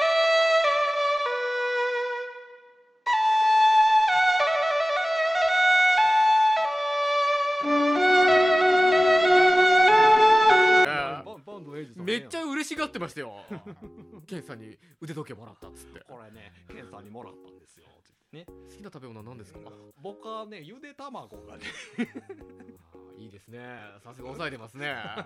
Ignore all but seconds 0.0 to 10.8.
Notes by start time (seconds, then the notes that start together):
0.01 E5
0.64 D5
0.95 D5
1.19 D5
1.26 B4
3.07 B5
3.13 A5
4.09 F#5
4.39 D5
4.46 E5
4.55 D5
4.63 E5
4.71 D5
4.80 E5
4.89 D5
4.96 F#5
5.04 E5
5.35 F#5
5.42 E5
5.48 F#5
5.98 A5
6.56 E5
6.65 D5
7.62 D4 D5
7.96 F#4 F#5
8.28 E5
8.61 F#4 F#5
8.92 E5
9.25 F#4 F#5
9.57 F#4 F#5
9.88 A4 A5
10.18 A4 A5
10.50 F#4 F#5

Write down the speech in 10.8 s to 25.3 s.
ババンドエイジさんね。めっちゃ嬉しがってましたよ。ケンさんに腕時計もらったっつって。好これねケンさんにもらったんですよ。ねきな食べ物は何ですか？僕はねゆで卵がね。いいですね。さすが抑えてますね。